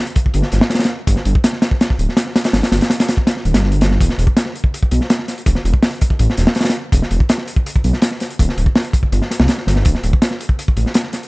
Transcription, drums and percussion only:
0.07 closed hi-hat
0.16 kick, closed hi-hat
0.26 kick
0.34 closed hi-hat
0.42 snare
0.52 snare, closed hi-hat
0.61 snare
0.70 snare, closed hi-hat
0.75 snare, closed hi-hat
0.79 snare, closed hi-hat
0.84 snare, closed hi-hat
1.07 kick, closed hi-hat
1.16 snare
1.25 closed hi-hat
1.35 kick
1.44 snare, closed hi-hat
1.53 snare
1.62 snare, closed hi-hat
1.71 kick
1.81 snare, closed hi-hat
1.90 kick
1.99 closed hi-hat
2.09 snare
2.17 snare, closed hi-hat
2.27 snare
2.36 snare, closed hi-hat
2.44 snare, closed hi-hat
2.53 snare, closed hi-hat
2.63 snare, closed hi-hat
2.72 snare, closed hi-hat
2.81 snare, closed hi-hat
2.90 snare, closed hi-hat
3.00 snare, closed hi-hat
3.08 snare, closed hi-hat
3.17 kick
3.27 snare, closed hi-hat
3.37 snare
3.45 closed hi-hat
3.54 snare, closed hi-hat
3.63 snare
3.72 closed hi-hat
3.81 snare, closed hi-hat
3.91 snare
4.01 kick, closed hi-hat
4.09 snare
4.19 closed hi-hat
4.27 kick
4.37 snare, closed hi-hat
4.46 snare
4.55 closed hi-hat
4.64 kick
4.74 closed hi-hat
4.83 kick
4.91 closed hi-hat
5.01 snare
5.10 snare, closed hi-hat
5.19 snare
5.28 snare, closed hi-hat
5.38 closed hi-hat
5.46 kick, closed hi-hat
5.55 snare
5.65 closed hi-hat
5.74 kick
5.83 snare, open hi-hat
5.92 closed hi-hat
6.01 kick, closed hi-hat
6.10 kick
6.19 closed hi-hat
6.30 snare
6.37 snare, closed hi-hat
6.47 snare
6.55 snare, closed hi-hat
6.61 snare, closed hi-hat
6.65 snare, closed hi-hat
6.69 snare, closed hi-hat
6.92 kick, closed hi-hat
7.02 snare
7.11 closed hi-hat
7.20 kick
7.29 snare, closed hi-hat
7.38 snare
7.47 closed hi-hat
7.56 kick
7.66 closed hi-hat
7.76 kick
7.84 closed hi-hat
7.93 snare
8.02 snare, closed hi-hat
8.11 snare
8.20 snare, closed hi-hat
8.30 closed hi-hat
8.39 kick, closed hi-hat
8.49 snare
8.57 closed hi-hat
8.66 kick
8.75 snare, open hi-hat
8.84 closed hi-hat
8.93 kick, closed hi-hat
9.03 kick
9.12 closed hi-hat
9.22 snare
9.31 snare, closed hi-hat
9.40 snare
9.48 snare, closed hi-hat
9.58 snare
9.67 snare, closed hi-hat
9.76 snare
9.85 kick, closed hi-hat
9.95 snare
10.03 closed hi-hat
10.13 kick
10.22 snare, closed hi-hat
10.31 snare
10.41 closed hi-hat
10.49 kick
10.59 closed hi-hat
10.68 kick
10.77 closed hi-hat
10.86 snare
10.94 snare, closed hi-hat
11.04 snare
11.13 snare, closed hi-hat
11.23 closed hi-hat

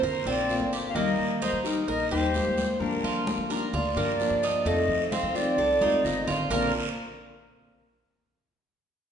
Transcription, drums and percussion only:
0.03 high conga, low conga, long guiro
0.26 high conga
0.49 high conga, short guiro
0.73 short guiro
0.96 high conga, long guiro
1.19 high conga
1.42 high conga, short guiro
1.65 high conga, short guiro
1.88 high conga, long guiro
2.12 high conga
2.34 high conga, short guiro
2.57 high conga, short guiro
2.80 high conga, long guiro
3.05 high conga
3.27 high conga, short guiro
3.50 short guiro
3.73 high conga, low conga, long guiro
3.97 high conga, low conga
4.20 high conga, short guiro
4.43 short guiro
4.66 high conga, long guiro
4.89 high conga
5.12 high conga, short guiro
5.36 high conga, short guiro
5.59 high conga, long guiro
5.81 high conga
6.05 low conga, short guiro
6.28 low conga, short guiro
6.51 low conga, long guiro

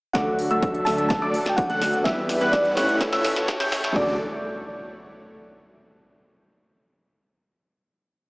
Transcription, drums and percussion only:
0.15 kick, snare, closed hi-hat
0.39 open hi-hat
0.51 closed hi-hat
0.63 kick, closed hi-hat
0.74 closed hi-hat
0.86 snare, open hi-hat
0.98 closed hi-hat
1.10 kick, snare, closed hi-hat
1.34 open hi-hat
1.46 snare, closed hi-hat
1.58 kick, closed hi-hat
1.70 closed hi-hat
1.82 snare, open hi-hat
1.93 closed hi-hat
2.05 kick, snare, closed hi-hat
2.29 snare, open hi-hat
2.41 closed hi-hat
2.53 kick, snare, closed hi-hat
2.65 closed hi-hat
2.77 snare, open hi-hat
2.89 closed hi-hat
3.01 kick, snare, closed hi-hat
3.13 snare
3.24 snare, open hi-hat
3.36 snare, closed hi-hat
3.48 kick, snare, closed hi-hat
3.60 snare, closed hi-hat
3.72 snare, open hi-hat
3.84 snare, closed hi-hat
3.96 kick

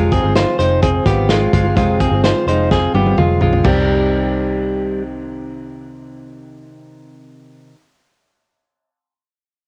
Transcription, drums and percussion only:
0.12 kick, closed hi-hat
0.35 snare, closed hi-hat
0.60 closed hi-hat
0.82 kick, closed hi-hat
1.05 kick, snare, closed hi-hat
1.29 snare, closed hi-hat
1.53 kick, closed hi-hat
1.77 kick, closed hi-hat
2.00 kick, closed hi-hat
2.24 snare, closed hi-hat
2.48 closed hi-hat
2.71 kick, snare
2.95 high tom
3.06 high tom
3.18 mid tom
3.41 floor tom
3.53 floor tom
3.64 kick, floor tom, crash

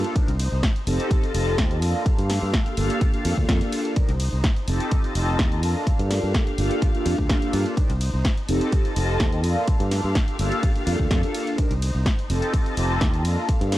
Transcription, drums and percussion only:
0.04 closed hi-hat
0.16 kick, closed hi-hat, ride
0.28 closed hi-hat
0.39 open hi-hat, ride
0.63 kick, snare, closed hi-hat, ride
0.76 closed hi-hat
0.87 open hi-hat, ride
1.00 closed hi-hat
1.11 kick, closed hi-hat, ride
1.24 closed hi-hat
1.35 open hi-hat, ride
1.58 kick, snare, closed hi-hat, ride
1.71 closed hi-hat
1.82 open hi-hat, ride
2.06 kick, closed hi-hat, ride
2.19 closed hi-hat
2.30 snare, open hi-hat, ride
2.54 kick, snare, closed hi-hat, ride
2.66 closed hi-hat
2.77 open hi-hat, ride
2.90 closed hi-hat
3.01 kick, closed hi-hat, ride
3.14 closed hi-hat
3.25 open hi-hat, ride
3.37 kick
3.49 kick, snare, closed hi-hat, ride
3.61 closed hi-hat
3.73 open hi-hat, ride
3.85 closed hi-hat
3.96 kick, closed hi-hat, ride
4.09 closed hi-hat
4.20 open hi-hat, ride
4.44 kick, snare, closed hi-hat, ride
4.56 closed hi-hat
4.68 open hi-hat, ride
4.80 closed hi-hat
4.91 kick, closed hi-hat, ride
5.04 closed hi-hat
5.15 open hi-hat, ride
5.39 kick, snare, closed hi-hat, ride
5.52 closed hi-hat
5.63 open hi-hat, ride
5.87 kick, closed hi-hat, ride
5.99 closed hi-hat
6.11 snare, open hi-hat, ride
6.34 kick, snare, closed hi-hat, ride
6.47 closed hi-hat
6.58 open hi-hat, ride
6.71 closed hi-hat
6.82 kick, closed hi-hat, ride
6.95 closed hi-hat
7.06 open hi-hat, ride
7.18 kick
7.29 kick, snare, closed hi-hat, ride
7.42 closed hi-hat
7.53 open hi-hat, ride
7.66 closed hi-hat
7.77 kick, closed hi-hat, ride
7.90 closed hi-hat
8.01 open hi-hat, ride
8.25 kick, snare, closed hi-hat, ride
8.38 closed hi-hat
8.49 open hi-hat, ride
8.61 closed hi-hat
8.72 kick, closed hi-hat, ride
8.85 closed hi-hat
8.96 open hi-hat, ride
9.20 kick, snare, closed hi-hat, ride
9.32 closed hi-hat
9.44 open hi-hat, ride
9.68 kick, closed hi-hat, ride
9.80 closed hi-hat
9.91 snare, open hi-hat, ride
10.15 kick, snare, closed hi-hat, ride
10.28 closed hi-hat
10.39 open hi-hat, ride
10.52 closed hi-hat
10.63 kick, closed hi-hat, ride
10.76 closed hi-hat
10.87 open hi-hat, ride
10.99 kick
11.11 kick, snare, closed hi-hat, ride
11.23 closed hi-hat
11.35 open hi-hat, ride
11.47 closed hi-hat
11.58 kick, closed hi-hat, ride
11.71 closed hi-hat
11.82 open hi-hat, ride
12.06 kick, snare, closed hi-hat, ride
12.19 closed hi-hat
12.30 open hi-hat, ride
12.42 closed hi-hat
12.53 kick, closed hi-hat, ride
12.66 closed hi-hat
12.77 open hi-hat, ride
13.01 kick, snare, closed hi-hat, ride
13.14 closed hi-hat
13.25 open hi-hat, ride
13.49 kick, closed hi-hat, ride
13.61 closed hi-hat
13.72 snare, open hi-hat, ride

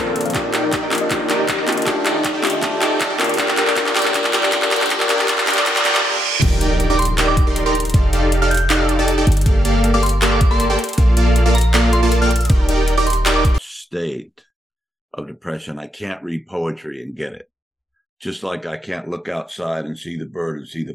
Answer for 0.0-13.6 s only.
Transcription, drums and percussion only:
0.16 closed hi-hat
0.21 closed hi-hat
0.26 closed hi-hat
0.30 closed hi-hat
0.34 kick, clap, closed hi-hat
0.54 clap, closed hi-hat
0.72 kick, clap, closed hi-hat
0.91 clap, closed hi-hat
0.95 closed hi-hat
0.98 closed hi-hat
1.10 kick, clap, closed hi-hat
1.30 clap, closed hi-hat
1.48 kick, clap, closed hi-hat
1.68 clap, closed hi-hat
1.73 closed hi-hat
1.77 closed hi-hat
1.82 closed hi-hat
1.86 kick, clap, closed hi-hat
2.06 clap, closed hi-hat
2.24 kick, clap, closed hi-hat
2.44 clap, closed hi-hat
2.47 closed hi-hat
2.50 closed hi-hat
2.62 kick, clap, closed hi-hat
2.82 clap, closed hi-hat
3.00 kick, clap, closed hi-hat
3.20 clap, closed hi-hat
3.24 closed hi-hat
3.29 closed hi-hat
3.34 closed hi-hat
3.38 kick, clap, closed hi-hat
3.48 clap
3.57 clap, closed hi-hat
3.67 clap
3.76 kick, clap, closed hi-hat
3.86 clap
3.96 clap, closed hi-hat
3.99 closed hi-hat
4.02 clap, closed hi-hat
4.14 kick, clap, closed hi-hat
4.24 clap
4.33 clap, closed hi-hat
4.43 clap
4.52 kick, clap, closed hi-hat
4.62 clap
4.71 clap, closed hi-hat
4.76 closed hi-hat
4.81 clap, closed hi-hat
4.86 closed hi-hat
4.90 kick, clap, closed hi-hat
5.00 clap
5.09 clap, closed hi-hat
5.19 clap
5.28 kick, clap, closed hi-hat
5.38 clap
5.47 clap, closed hi-hat
5.50 closed hi-hat
5.53 clap, closed hi-hat
5.66 kick, clap, closed hi-hat
5.76 clap
5.85 clap, closed hi-hat
5.95 clap
6.42 kick, closed hi-hat, crash
6.61 closed hi-hat
6.80 closed hi-hat
6.99 closed hi-hat
7.02 closed hi-hat
7.05 closed hi-hat
7.18 clap, closed hi-hat
7.37 kick, closed hi-hat
7.56 closed hi-hat
7.75 closed hi-hat
7.80 closed hi-hat
7.85 closed hi-hat
7.90 closed hi-hat
7.94 kick, closed hi-hat
8.13 closed hi-hat
8.32 closed hi-hat
8.51 closed hi-hat
8.54 closed hi-hat
8.57 closed hi-hat
8.70 clap, closed hi-hat
8.89 closed hi-hat
9.08 closed hi-hat
9.27 closed hi-hat
9.32 closed hi-hat
9.37 closed hi-hat
9.41 closed hi-hat
9.46 kick, closed hi-hat
9.65 closed hi-hat
9.84 closed hi-hat
10.03 closed hi-hat
10.06 closed hi-hat
10.09 closed hi-hat
10.22 clap, closed hi-hat
10.41 kick, closed hi-hat
10.60 closed hi-hat
10.79 closed hi-hat
10.84 closed hi-hat
10.89 closed hi-hat
10.93 closed hi-hat
10.98 kick, closed hi-hat
11.17 closed hi-hat
11.36 closed hi-hat
11.55 closed hi-hat
11.58 closed hi-hat
11.61 closed hi-hat
11.74 clap, closed hi-hat
11.93 closed hi-hat
12.12 closed hi-hat
12.31 closed hi-hat
12.36 closed hi-hat
12.41 closed hi-hat
12.45 closed hi-hat
12.50 kick, closed hi-hat
12.69 closed hi-hat
12.88 closed hi-hat
13.07 closed hi-hat
13.10 closed hi-hat
13.13 closed hi-hat
13.26 clap, closed hi-hat
13.45 kick, closed hi-hat

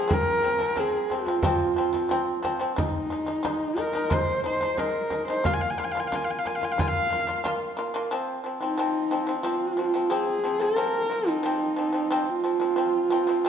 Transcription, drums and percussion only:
0.11 frame drum
0.77 frame drum
1.11 frame drum
1.26 frame drum
1.43 frame drum
1.94 frame drum
2.11 frame drum
2.44 frame drum
2.78 frame drum
3.45 frame drum
3.78 frame drum
3.96 frame drum
4.11 frame drum
4.61 frame drum
4.78 frame drum
5.11 frame drum
5.45 frame drum
6.13 frame drum
6.46 frame drum
6.62 frame drum
6.79 frame drum
7.29 frame drum
7.45 frame drum

